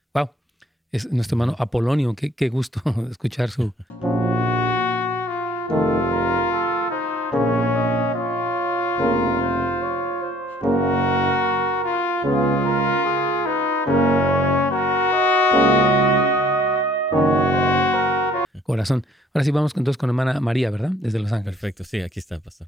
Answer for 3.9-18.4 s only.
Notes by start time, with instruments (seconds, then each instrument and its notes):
4.02 tuba A#1, trombone F3, french horn C#4, trumpet F#4
5.28 trumpet F4
5.69 tuba F1, trombone D#3, french horn A3, trumpet F4, flugelhorn A4
6.11 flugelhorn A#4
6.51 flugelhorn A4
6.90 trumpet D#4, flugelhorn C5
7.32 tuba A#1, trombone C#3, french horn A#3, trumpet C#4, flugelhorn C#5
7.76 flugelhorn D#5
8.14 trumpet F4, flugelhorn C#5
8.98 tuba F1, trombone C#3, french horn A#3, flugelhorn A#4
9.41 flugelhorn C5
9.82 flugelhorn C#5
10.22 flugelhorn C5
10.62 tuba F#1, trombone C#3, french horn A#3, trumpet F#4, flugelhorn A#4
11.84 trumpet F4
12.24 tuba C#2, trombone C#3, french horn B3, trumpet F4, flugelhorn G#4
12.65 flugelhorn A#4
13.05 flugelhorn G#4
13.46 trumpet D#4, flugelhorn B4
13.87 tuba F#1, trombone C#3, french horn A#3, trumpet C#4, flugelhorn A#4
14.29 flugelhorn C#5
14.71 trumpet F#4, flugelhorn A#4
15.13 flugelhorn D#5
15.52 tuba C#2, trombone C#3, french horn A#3
17.11 tuba F#1, trombone D#3, french horn C#4, trumpet F#4, flugelhorn C#5
17.52 flugelhorn C5
17.94 flugelhorn A#4
18.32 trumpet F4, flugelhorn C#5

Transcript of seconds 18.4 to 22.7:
corazón. Ahora sí vamos entonces con hermana María, ¿verdad? Desde Los Ángeles. Perfecto, sí, aquí está, pastor.